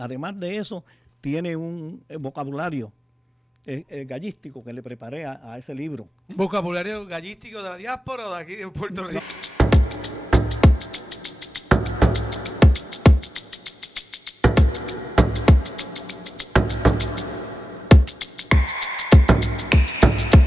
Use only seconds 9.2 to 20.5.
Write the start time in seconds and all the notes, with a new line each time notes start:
9.30 shaker
9.43 shaker
9.60 frame drum, shaker
9.72 kick, shaker
9.91 shaker
10.04 shaker
10.33 frame drum, shaker
10.51 shaker
10.63 kick, shaker
10.81 shaker
10.94 shaker
11.12 shaker
11.25 shaker
11.42 shaker
11.55 shaker
11.71 frame drum, shaker
11.86 shaker
12.02 frame drum, shaker
12.15 shaker
12.32 shaker
12.45 shaker
12.62 kick
12.76 shaker
12.92 shaker
13.06 kick, shaker
13.23 shaker
13.36 shaker
13.53 shaker
13.66 shaker
13.83 shaker
13.96 shaker
14.13 shaker
14.27 shaker
14.44 frame drum, shaker
14.57 kick, shaker
14.75 shaker
14.88 shaker
15.18 frame drum, shaker
15.36 shaker
15.48 kick, shaker
15.66 shaker
15.79 shaker
15.96 shaker
16.09 shaker
16.26 shaker
16.40 shaker
16.55 frame drum, shaker
16.70 shaker
16.85 frame drum, shaker
17.00 shaker
17.18 shaker
17.91 kick, closed hi-hat, shaker
18.07 closed hi-hat, shaker
18.21 shaker
18.39 shaker
18.51 finger snap, kick, closed hi-hat, shaker
18.69 shaker
18.82 shaker
18.99 closed hi-hat, shaker
19.12 kick, closed hi-hat, shaker
19.28 closed hi-hat, frame drum, shaker
19.42 shaker
19.59 shaker
19.72 finger snap, kick, closed hi-hat, shaker
19.88 closed hi-hat
20.02 frame drum, shaker
20.18 closed hi-hat, shaker
20.32 kick, closed hi-hat, shaker